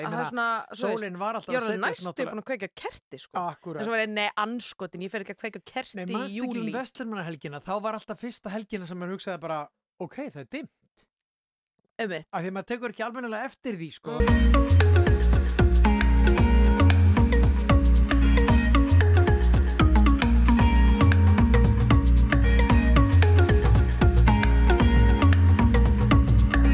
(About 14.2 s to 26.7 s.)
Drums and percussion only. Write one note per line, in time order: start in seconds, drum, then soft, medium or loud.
14.28 kick loud
14.28 cabasa medium
14.43 cabasa soft
14.70 cabasa medium
14.80 finger snap medium
14.80 cabasa medium
14.96 cabasa soft
15.07 kick loud
15.22 cabasa medium
15.33 kick medium
15.33 cabasa medium
15.49 cabasa soft
15.59 kick loud
15.75 cabasa medium
15.85 cabasa soft
16.01 finger snap medium
16.01 cabasa soft
16.27 cabasa medium
16.38 kick loud
16.38 cabasa medium
16.53 cabasa soft
16.80 cabasa medium
16.90 finger snap medium
16.90 cabasa medium
17.06 cabasa soft
17.17 kick loud
17.32 cabasa medium
17.43 kick medium
17.43 cabasa medium
17.59 cabasa soft
17.70 kick loud
17.85 cabasa medium
17.95 cabasa soft
18.11 finger snap medium
18.11 cabasa soft
18.38 cabasa medium
18.48 kick loud
18.48 cabasa medium
18.64 cabasa soft
18.90 cabasa medium
19.01 finger snap medium
19.01 cabasa medium
19.16 cabasa soft
19.27 kick loud
19.43 cabasa medium
19.53 kick medium
19.53 cabasa medium
19.69 cabasa soft
19.80 kick loud
19.96 cabasa medium
20.06 cabasa soft
20.22 finger snap medium
20.22 kick medium
20.22 cabasa soft
20.48 cabasa medium
20.59 kick loud
20.59 cabasa medium
20.75 cabasa soft
21.00 mid tom medium
21.00 darbuka ka medium
21.00 cabasa medium
21.12 finger snap medium
21.12 cabasa soft
21.27 darbuka tek medium
21.27 cabasa soft
21.38 kick medium
21.38 darbuka ka soft
21.54 darbuka tek medium
21.54 darbuka dum loud
21.54 cabasa medium
21.64 kick medium
21.64 mid tom medium
21.64 cabasa medium
21.80 darbuka ka medium
21.80 darbuka dum medium
21.80 cabasa soft
21.90 kick loud
21.90 darbuka tek soft
21.90 darbuka dum medium
22.06 cabasa medium
22.17 cabasa soft
22.33 finger snap medium
22.33 mid tom medium
22.33 darbuka ka soft
22.33 cabasa soft
22.44 darbuka tek medium
22.59 cabasa medium
22.70 kick loud
22.70 cabasa soft
22.85 cabasa soft
22.96 mid tom medium
22.96 darbuka tek soft
23.12 darbuka ka soft
23.12 cabasa medium
23.22 finger snap medium
23.22 cabasa soft
23.38 darbuka tek medium
23.38 cabasa soft
23.49 kick loud
23.49 darbuka ka soft
23.64 mid tom medium
23.64 darbuka tek medium
23.64 darbuka dum medium
23.64 cabasa medium
23.75 kick medium
23.75 cabasa medium
23.91 cabasa soft
24.01 kick loud
24.17 darbuka dum medium
24.17 cabasa medium
24.27 mid tom medium
24.27 cabasa soft
24.43 finger snap medium
24.43 cabasa soft
24.69 cabasa medium
24.80 kick loud
24.80 cabasa soft
24.96 mid tom medium
24.96 cabasa soft
25.22 darbuka ka soft
25.22 cabasa medium
25.33 finger snap medium
25.33 cabasa soft
25.49 darbuka tek medium
25.49 cabasa soft
25.59 kick medium
25.59 mid tom medium
25.59 darbuka ka medium
25.75 darbuka tek medium
25.75 darbuka dum medium
25.75 cabasa medium
25.85 kick medium
25.85 cabasa medium
26.01 darbuka ka medium
26.01 darbuka dum medium
26.01 cabasa soft
26.11 kick loud
26.11 darbuka tek soft
26.11 darbuka dum medium
26.28 mid tom medium
26.28 cabasa medium
26.38 cabasa soft
26.54 finger snap medium
26.54 darbuka ka medium
26.54 cabasa soft
26.65 darbuka tek medium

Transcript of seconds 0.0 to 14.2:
Ég að meina, svona, þú veist, sólin var alltaf ég að var næstu búin að kveika kerti sko, Akkurat. en svo var ég, nei, anskotin ég fer ekki að kveika kerti Nei, í mannst ekki um júli vestlumanahelgina, þá var alltaf fyrsta helgina sem maður hugsaði bara, ok, það er dimmt. Einmitt. Af því að maður tekur ekki almennilega eftir því, sko.